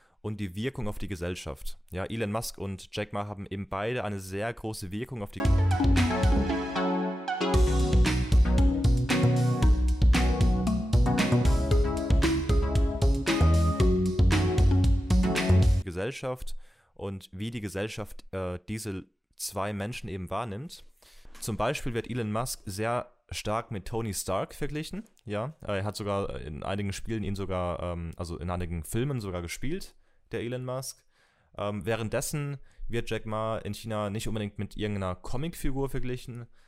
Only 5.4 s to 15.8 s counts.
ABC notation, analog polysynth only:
X:1
M:4/4
L:1/16
Q:1/4=115
K:Bmix
V:1 name="Analog polysynth"
z4 z [F,CEA]2 z3 [F,CEA]2 z3 [F,CEG] | z [D,F,B,CF]2 z3 [CF] [D,F,B,CD]2 z3 [D,F,B,CF]4 | z4 [D,F,B,CF]3 z4 [D,F,B,CF]3 [G,CE]2 | z [G,CE]2 z3 [CE] [G,CE]2 z3 [G,Cd]4 |
z4 [E,F,A,CF]3 z4 [E,F,A,CF]3 z2 |]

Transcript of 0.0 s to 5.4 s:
und die Wirkung auf die Gesellschaft. Ja, Elon Musk und Jack Ma haben eben beide eine sehr große Wirkung auf die